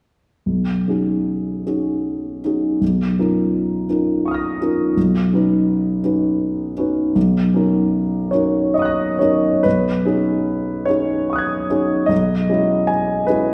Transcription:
0.46 0.86 B1 soft
0.88 1.64 C#4 soft
0.88 1.64 D#4 soft
0.88 1.64 F#4 soft
0.88 1.64 G#4 soft
1.67 2.40 C#4 soft
1.67 2.40 D#4 soft
1.67 2.40 F#4 soft
1.67 2.40 G#4 soft
2.44 2.78 C#4 soft
2.44 2.78 D#4 soft
2.44 2.78 F#4 soft
2.44 2.78 G#4 soft
2.81 3.16 B1 soft
3.19 3.86 C#4 soft
3.19 3.86 D#4 soft
3.19 3.86 F4 soft
3.19 3.86 A#4 soft
3.90 4.57 C#4 soft
3.90 4.57 D#4 soft
3.90 4.57 F4 soft
3.90 4.58 A#4 soft
4.25 4.93 C#6 soft
4.25 4.94 D#6 soft
4.31 4.96 F6 soft
4.31 4.97 A#6 soft
4.61 4.93 C#4 soft
4.61 4.93 D#4 soft
4.61 4.93 F4 soft
4.61 4.94 A#4 soft
4.97 5.31 B1 soft
5.33 6.00 C#4 soft
5.33 6.00 D#4 soft
5.33 6.00 F#4 soft
5.33 6.01 B4 soft
6.04 6.73 C#4 soft
6.04 6.73 D#4 soft
6.04 6.73 F#4 soft
6.04 6.73 B4 soft
6.78 7.12 C#4 soft
6.78 7.13 D#4 soft
6.78 7.13 F#4 soft
6.78 7.13 B4 soft
7.15 7.53 B1 soft
7.54 8.29 C#4 soft
7.54 8.29 D#4 soft
7.54 8.30 F#4 soft
7.54 8.30 A#4 soft
8.31 9.17 C#4 soft
8.31 9.17 D#4 soft
8.31 9.17 F#4 soft
8.31 9.18 A#4 soft
8.31 8.74 C#5 medium
8.74 9.20 D#5 medium
8.74 9.61 C#6 soft
8.79 9.63 D#6 soft
8.79 9.64 F#6 soft
8.85 9.66 A#6 soft
9.19 9.61 C#4 soft
9.19 9.61 D#4 soft
9.19 9.61 F#4 soft
9.19 9.61 A#4 soft
9.19 9.64 C#5 medium
9.63 10.05 B1 soft
9.63 10.88 B4 medium
10.05 10.85 C#4 soft
10.05 10.85 D#4 soft
10.05 10.85 F#4 soft
10.05 10.85 G#4 soft
10.85 11.66 C#4 soft
10.85 11.66 D#4 soft
10.85 11.67 F#4 soft
10.85 11.67 G#4 soft
10.85 12.09 C#5 medium
11.30 12.06 C#6 soft
11.30 12.08 D#6 soft
11.36 12.09 F#6 soft
11.36 12.11 G#6 soft
11.70 12.06 C#4 soft
11.70 12.06 D#4 soft
11.70 12.06 F#4 soft
11.70 12.07 G#4 soft
12.06 12.48 B1 soft
12.06 12.88 D#5 medium
12.49 13.24 G#3 soft
12.49 13.24 C#4 soft
12.49 13.25 E4 soft
12.49 13.25 F#4 soft
12.87 13.28 G#5 medium
13.27 13.53 G#3 soft
13.27 13.53 C#4 soft
13.27 13.53 E4 soft
13.27 13.53 F#4 soft
13.27 13.53 B4 medium

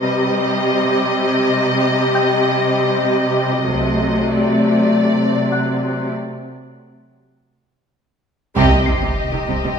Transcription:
0.00 3.62 C3 medium
0.00 3.62 G3 medium
0.00 3.62 G4 medium
0.00 1.48 B4 soft
0.00 4.28 D#5 soft
0.00 0.25 F#5 soft
0.00 1.49 B5 soft
2.15 3.94 G5 soft
2.15 3.94 G6 soft
3.66 4.24 C2 soft
3.66 6.08 C3 soft
3.66 6.07 F#3 soft
3.66 6.11 A3 soft
4.29 6.12 D5 soft
5.52 6.08 F#5 soft
5.52 6.08 F#6 soft
8.56 8.71 C2 medium
8.56 8.71 C3 medium
8.56 8.71 G3 medium
8.56 9.79 G4 soft
8.56 9.79 D#5 soft
8.56 sub drop soft
8.72 8.78 C3 soft
8.72 8.78 G3 soft
8.86 8.94 C2 soft
8.86 8.93 C3 soft
8.86 8.93 D#3 soft
8.86 9.79 C7 soft
9.02 9.08 C3 soft
9.02 9.08 G3 soft
9.31 9.39 C3 soft
9.31 9.38 D#3 soft
9.47 9.55 C2 soft
9.47 9.54 C3 soft
9.47 9.53 G3 soft
9.64 9.70 C3 soft
9.64 9.70 G3 soft

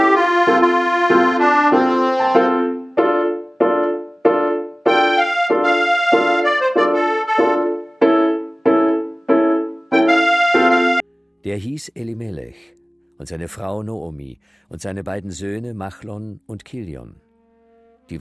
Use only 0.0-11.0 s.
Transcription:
0.00 0.14 G4 medium
0.14 0.58 F4 loud
0.47 0.69 C4 medium
0.47 0.69 F4 medium
0.47 0.69 A4 medium
0.62 1.36 F4 loud
1.10 1.32 C4 medium
1.10 1.32 F4 medium
1.10 1.32 A4 medium
1.39 1.69 D4 medium
1.71 2.46 C4 medium
1.71 1.94 C4 medium
1.71 1.94 F4 medium
1.71 1.94 A4 medium
2.20 2.34 A5 medium
2.35 2.57 C4 medium
2.35 2.57 F4 medium
2.35 2.57 A4 medium
2.35 2.64 F5 medium
2.97 3.20 D4 medium
2.97 3.20 F4 medium
2.97 3.20 A4 medium
3.60 3.83 D4 medium
3.60 3.83 F4 medium
3.60 3.83 A4 medium
4.25 4.46 D4 medium
4.25 4.46 F4 medium
4.25 4.47 A4 medium
4.86 5.08 D4 medium
4.86 5.08 F4 medium
4.86 5.09 A4 medium
4.86 5.19 G5 medium
5.17 5.47 F5 medium
5.50 5.72 D4 medium
5.50 5.72 F4 medium
5.50 5.72 A4 medium
5.64 6.40 F5 medium
6.12 6.35 D4 medium
6.12 6.35 F4 medium
6.12 6.35 A4 medium
6.44 6.59 D5 medium
6.61 6.68 C5 medium
6.75 6.98 D4 medium
6.75 6.98 F4 medium
6.75 6.98 A4 medium
6.75 6.84 D5 medium
6.94 7.22 A4 medium
7.27 7.54 A4 medium
7.38 7.61 D4 medium
7.38 7.61 F4 medium
7.38 7.61 A4 medium
8.01 8.24 C#4 medium
8.01 8.24 E4 medium
8.01 8.24 A4 medium
8.65 8.87 C#4 medium
8.65 8.88 E4 medium
8.65 8.88 A4 medium
9.28 9.50 C#4 medium
9.28 9.51 E4 medium
9.28 9.51 A4 medium
9.92 10.14 C#4 medium
9.92 10.14 E4 medium
9.92 10.14 A4 medium
9.92 9.99 G5 medium
10.07 10.68 F5 loud
10.54 10.76 C4 medium
10.54 10.77 F4 medium
10.54 10.77 A4 medium
10.70 11.00 F5 medium

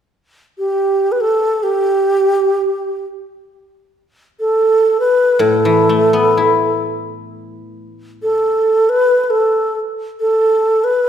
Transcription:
0.58 1.13 G4 medium
1.12 1.22 B4 medium
1.21 1.65 A4 medium
1.63 3.06 G4 medium
4.40 4.98 A4 medium
5.00 5.42 B4 medium
5.39 8.32 A2 soft
5.39 6.85 A4 medium
5.65 7.59 E3 soft
5.89 7.84 A3 soft
6.13 8.08 B3 soft
6.37 8.33 E4 soft
8.23 8.91 A4 medium
8.89 9.24 B4 medium
9.24 9.32 B4 soft
9.30 9.79 A4 medium
10.20 10.86 A4 medium
10.84 11.08 B4 medium

